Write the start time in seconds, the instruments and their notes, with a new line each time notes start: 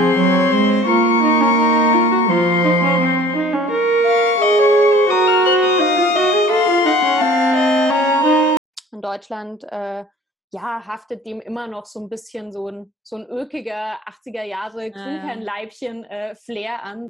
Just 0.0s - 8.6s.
Already playing: cello F3, viola C4, violin G#4 C6
0.16 cello F#3, violin C#5
0.51 cello G#3, violin C5
0.87 cello A#3, viola F4, violin A#4 C#6
1.22 viola D#4
1.40 viola C#4
1.57 viola D#4
1.93 viola F4
2.11 viola F#4
2.28 cello F3, viola F4, violin C5 C6
2.65 viola D#4
2.82 viola C#4
3.00 viola C4
3.36 viola D#4
3.53 viola C#4
3.70 viola A#4, violin C#6
4.06 violin F5
4.40 viola G#4, violin D#5
4.59 violin C#5
4.93 violin C5
5.09 viola F#4, violin A#4 D#6
5.27 violin F6
5.45 violin C5 F#6
5.63 violin D#6
5.79 viola D#4, violin F5
5.97 viola F4
6.16 viola F#4, violin D#5
6.33 viola G#4
6.50 viola A4, violin F5 C6
6.68 viola F4
6.85 viola D#4, violin F#5
7.03 viola C#4
7.20 viola C4, violin F5 A5
7.56 violin D#5
7.90 viola C#4, violin C#5 A#5
8.24 viola D#4, violin C5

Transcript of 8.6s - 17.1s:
in Deutschland äh, ja, haftet dem immer noch so ein bisschen so ein, so ein ökiger 80er Jahre Grünkernleibchen äh, Flair an.